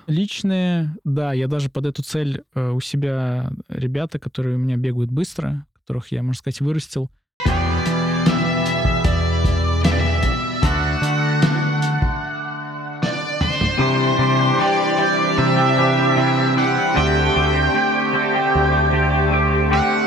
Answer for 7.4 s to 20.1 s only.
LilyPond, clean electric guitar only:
\new Staff \with { instrumentName = "Clean electric guitar" } { \time 4/4 \key c \lydian \tempo 4 = 76 <e, b, e g b g'>1 | <d a d' fis'>1 | <c e g d' g'>8 <e g d' g'>16 <g d' g'>16 <c e g d' g'>8 <e g d' g'>16 <g d' g'>8 <g d' g'>16 <e g d' g'>16 <g d' g'>16 <c e g d' g'>16 <g d' g'>16 <e g d' g'>8 | <d a c' g'>8 <d a c' g'>16 <a c' g'>16 <d a c' g'>8 <d a c' g'>16 <a c' g'>8 <a c' g'>16 <d a c' g'>16 <a c' g'>16 <d a c' g'>16 <a c' g'>16 <d a c' g'>8 | }